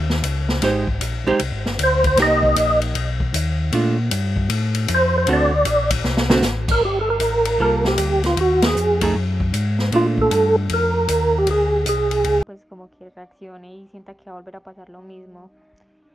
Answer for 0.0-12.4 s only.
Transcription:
Already playing: D#2
0.10 snare
0.23 C#2, kick, hi-hat pedal, ride
0.49 snare
0.62 G#1 G#3 D#4 G4 C5, kick, snare, ride
0.87 kick
1.01 A#1, kick, hi-hat pedal, ride
1.26 A#1 G#3 D#4 G4 C5
1.39 C2, kick, ride
1.52 G#1
1.65 G1, snare
1.78 D2, kick, hi-hat pedal, ride
1.83 C5
2.04 C5, kick, ride
2.17 C2 A#3 D#4 G4, kick, snare, ride
2.22 D#5
2.43 kick
2.56 A#1, kick, hi-hat pedal, ride
2.81 ride
2.95 B1, kick, ride
3.20 kick
3.34 D#2, kick, hi-hat pedal, ride
3.72 A#2 A3 D4 F4, kick, ride
4.11 G2, kick, hi-hat pedal, ride
4.36 kick
4.49 A2, kick, ride
4.75 ride
4.88 F2, kick, hi-hat pedal, ride
4.95 C5
5.18 C5
5.27 D2 D3 A3 C4 F#4, kick, ride
5.33 D5
5.65 A#1, kick, hi-hat pedal, ride
5.90 kick, ride
6.04 C2, snare
6.17 snare
6.30 D3 A3 C4 F#4, snare
6.42 A1, snare, hi-hat pedal
6.68 A#4, kick, crash
6.81 G1 G4, kick
7.01 A4
7.10 A#4
7.20 A1, kick, hi-hat pedal, ride
7.45 ride
7.59 C2 G3 A#3 F4 A4 A#4, kick
7.85 G4, snare
7.98 D2, kick, hi-hat pedal, ride
8.23 F4, snare, ride
8.37 D#2 F#4, kick, ride
8.62 snare, ride
8.66 G#4
8.76 F2, hi-hat pedal
9.01 A3 D#4 G#4, kick, ride
9.15 F#2, kick
9.40 kick
9.53 G#2, kick, hi-hat pedal, ride
9.79 snare
9.92 A#2 A3 D4 F4, kick, ride
10.18 A4, kick
10.31 G2, kick, hi-hat pedal, ride
10.69 F2, kick, ride
10.74 A#4
11.08 D#2, kick, hi-hat pedal, ride
11.38 G4
11.47 D2, kick, ride
11.51 G#4
11.86 C2 G#4, kick, hi-hat pedal, ride
12.11 ride
12.24 C#2, kick, ride

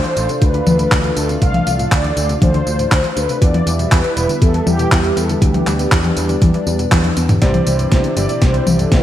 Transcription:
Already playing: A3 D4 F4 C5
0.04 E3, closed hi-hat
0.17 A1 A3, closed hi-hat, tambourine
0.29 C3, closed hi-hat, tambourine
0.41 D2 D3 B4, kick, closed hi-hat, tambourine
0.54 D3, closed hi-hat
0.67 D2 F3, high tom, tambourine
0.79 A2, closed hi-hat, tambourine
0.92 D2 D4, kick, clap, closed hi-hat, tambourine
1.04 E3, closed hi-hat
1.16 D2 A3 A4, closed hi-hat, tambourine
1.29 C3, closed hi-hat, tambourine
1.42 C2 D3 F5, kick, closed hi-hat, tambourine
1.54 D3, closed hi-hat, high tom
1.67 C2 F3, closed hi-hat, tambourine
1.79 A2, closed hi-hat, tambourine
1.92 D2 D4 D5, kick, clap, closed hi-hat
2.04 E3, closed hi-hat
2.17 D2 A3, closed hi-hat, tambourine
2.29 C3, closed hi-hat, tambourine
2.42 D2 D3 C5, kick, closed hi-hat, high tom, tambourine
2.54 D3, closed hi-hat
2.67 D2 F3, tambourine
2.79 A2, closed hi-hat, tambourine
2.91 D2 D4, kick, clap, closed hi-hat, tambourine
3.04 E3, closed hi-hat
3.16 D2 A3 B4, closed hi-hat, tambourine
3.29 C3, closed hi-hat, tambourine
3.41 E2 E3 G3 B3 E4 D5, kick, closed hi-hat, tambourine
3.54 E3, closed hi-hat, high tom
3.66 E2 G3, closed hi-hat, tambourine
3.79 B2, closed hi-hat, tambourine
3.92 E2 E4 B4, kick, clap, closed hi-hat, tambourine
4.04 E3, closed hi-hat
4.17 E1 B3, closed hi-hat, tambourine
4.29 D3, closed hi-hat, tambourine
4.42 E2 E3 A4, kick, closed hi-hat, tambourine
4.54 E3, closed hi-hat
4.67 E2 G3 G4, high tom, tambourine
4.79 B2, closed hi-hat, tambourine
4.92 E2 E4, kick, clap, closed hi-hat, tambourine
5.04 E3, closed hi-hat
5.17 E2 B3 A4, closed hi-hat, tambourine
5.29 D3, closed hi-hat, tambourine
5.42 D2 E3 D4 G4, kick, closed hi-hat, tambourine
5.54 E3, closed hi-hat, high tom
5.67 D2 G3, clap, closed hi-hat, tambourine
5.79 B2, closed hi-hat, tambourine
5.92 E2 E4, kick, clap, closed hi-hat
6.04 E3, closed hi-hat, high tom
6.17 E2 B3, closed hi-hat, tambourine
6.29 D3, closed hi-hat, tambourine
6.42 E2 E3, kick, closed hi-hat, high tom, tambourine
6.54 E3, closed hi-hat
6.67 E2 G3, tambourine
6.79 B2, closed hi-hat, tambourine
6.92 E2 E4, kick, clap, closed hi-hat, high tom, tambourine
7.04 E3, closed hi-hat, high tom
7.17 E2 B3, closed hi-hat, tambourine
7.29 D3, closed hi-hat, mid tom, tambourine
7.41 C2 C3 E3 C4 D4 E4 G4 C5 D5, kick, snare, closed hi-hat, tambourine
7.54 C3, closed hi-hat, high tom
7.67 C2 E3, closed hi-hat, tambourine
7.79 G2, closed hi-hat, tambourine
7.92 C2 C4, kick, snare, closed hi-hat, tambourine
8.04 D3, closed hi-hat
8.17 G1 C3 G3 C4 E4 G4 D5, closed hi-hat, tambourine
8.29 B2, closed hi-hat, tambourine
8.42 C2 C3 C5, kick, snare, closed hi-hat, tambourine
8.54 C3, closed hi-hat
8.66 C2 E3, high tom, tambourine
8.79 G2 A4, closed hi-hat, tambourine
8.91 C2 C4 B4, kick, snare, closed hi-hat, tambourine

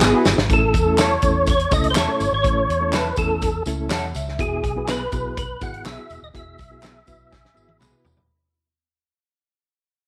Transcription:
Already playing: G#4
0.01 G#1 B3 F#4 G#4, snare, clap, tambourine
0.13 B3 E4 F#4 G#4 B4
0.25 G1, snare, tambourine
0.38 G#1, snare
0.49 A1 A3 C#4 E4 A4, kick, closed hi-hat, tambourine
0.53 A4
0.74 E2, kick, closed hi-hat, tambourine
0.85 A3 C#4 E4 A4
0.98 C#4 E4 A4 C#5, snare, clap, closed hi-hat, tambourine
1.22 E2 A3 C#4 E4 A4, kick, closed hi-hat, tambourine
1.47 C#5, kick, closed hi-hat, tambourine
1.59 closed hi-hat
1.71 C#2 A3 C#4 E4 A4 D#5, kick, closed hi-hat, tambourine
1.84 closed hi-hat
1.91 C5
1.95 E2 C#4 E4 A4 C#5, snare, clap, closed hi-hat, tambourine
2.08 A3 C#4 E4 A4
2.20 G1, closed hi-hat, tambourine
2.32 G#1 C#5
2.44 A1 A3 C#4 E4 A4, kick, closed hi-hat
2.69 E2, closed hi-hat
2.81 A3 C#4 E4 A4
2.93 C#4 E4 A4 B4, snare, clap, closed hi-hat, tambourine
3.16 E2 A3 C#4 E4 A4, kick, closed hi-hat, tambourine
3.42 kick, closed hi-hat, tambourine
3.66 C#2 A3 C#4 E4 A4, closed hi-hat, tambourine
3.90 E2 C#4 E4 A4 F#5, snare, clap, closed hi-hat, tambourine
4.15 C#2 E5, closed hi-hat, tambourine
4.29 snare
4.39 E1 B3 E4 F#4 G#4, kick, closed hi-hat, tambourine
4.64 B1, kick, closed hi-hat
4.76 B3 E4 F#4 B4
4.87 B3 F#4 G#4 B4, snare, clap, closed hi-hat, tambourine
5.12 B1 B3 E4 F#4 G#4, kick, closed hi-hat, tambourine
5.37 B4, kick, closed hi-hat, tambourine
5.61 G#1 B3 E4 F#4 G#4 F#5, kick, closed hi-hat, tambourine
5.74 closed hi-hat
5.85 B1 B3 F#4 G#4 E5, snare, clap, closed hi-hat, tambourine
5.97 B3 E4 F#4 G#4
6.10 E1, closed hi-hat, tambourine
6.22 D#1 D#5
6.33 E1 B3 E4 F#4 G#4 E5, kick, closed hi-hat
6.58 B1, kick, closed hi-hat, tambourine
6.70 B3 E4 F#4 G#4
6.83 B3 F#4 G#4, snare, clap, closed hi-hat, tambourine
7.06 B1 B3 E4 F#4 B4 E5, kick, closed hi-hat, tambourine
7.32 G#5, kick, snare, tambourine
7.45 snare
7.54 G#1 B3 E4 F#4 G#4, tambourine
7.69 high tom
7.79 B1 B3 F#4 G#4 B5, clap, mid tom, tambourine
7.91 B3 E4 F#4 B4
8.05 E1, floor tom, tambourine
8.17 D#1, floor tom

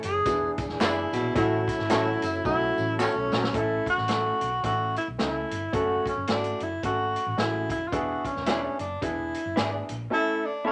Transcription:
Already playing: E3 C#4 A4
0.03 F#1 G#4, closed hi-hat, tambourine
0.25 E1 B3 D4 E4 G#4, kick, closed hi-hat, tambourine
0.58 E1, kick, closed hi-hat, tambourine
0.69 snare
0.80 F#1 B3 D4 E4 G#4 D5, snare, clap, closed hi-hat, tambourine
1.13 A#1 B2, closed hi-hat, tambourine
1.35 A1 A2 F#3 A3 C#4 E4 F#4 A4, kick, closed hi-hat, tambourine
1.68 kick, closed hi-hat, tambourine
1.79 G#1, snare
1.89 A1 A3 C#4 E4 F#4 A4 C#5, snare, clap, closed hi-hat, tambourine
2.22 F#1, closed hi-hat, tambourine
2.45 B1 A3 C#4 E4 F#4, kick, tambourine
2.78 A1, tambourine
2.99 A3 C#4 E4 F#4 A4 C#5, clap, tambourine
3.16 B1
3.32 A#1 F#2, snare, tambourine
3.44 snare
3.53 A1 A3 C#4 E4 A4, kick, closed hi-hat
3.86 F#4, kick, closed hi-hat
3.98 A1, snare
4.08 A3 C#4 E4 A4, snare, closed hi-hat
4.41 B1, closed hi-hat
4.63 A1 A3 C#4 E4 F#4 A4, kick, closed hi-hat
4.96 E4, closed hi-hat
5.08 B1
5.18 C#2 A3 C#4 E4 A4, snare, closed hi-hat
5.51 G1, closed hi-hat
5.73 F#1 A3 C#4 F#4 A4, kick, closed hi-hat
6.06 C#4, kick, closed hi-hat
6.17 F#1
6.27 G#1 A3 C#4 D4 F#4 A4, snare, closed hi-hat
6.44 closed hi-hat
6.60 F#1 E4, closed hi-hat
6.83 G#1 A3 C#4 F#4 A4, kick, closed hi-hat
7.16 closed hi-hat
7.26 A1
7.37 A1 A3 C#4 E4 F#4 G#4, snare, closed hi-hat
7.70 F1 E4, kick, closed hi-hat
7.88 B3 F4
7.92 E1 D4 E4 F#4 G#4, kick, closed hi-hat
8.25 C#4, kick, closed hi-hat
8.36 E1, snare
8.46 B3 C#4 D4 E4 G#4 D5, snare, closed hi-hat
8.79 F#1 D4, closed hi-hat
9.01 E1 B3 D4 E4 G#4, kick, closed hi-hat
9.34 closed hi-hat
9.45 F#1
9.56 G#1 B3 D4 E4 G#4 D5, snare, closed hi-hat
9.89 A#1, closed hi-hat
10.10 A3 C#4 E4 A4
10.46 D4
10.64 A3 C#4 E4 A4 C#5

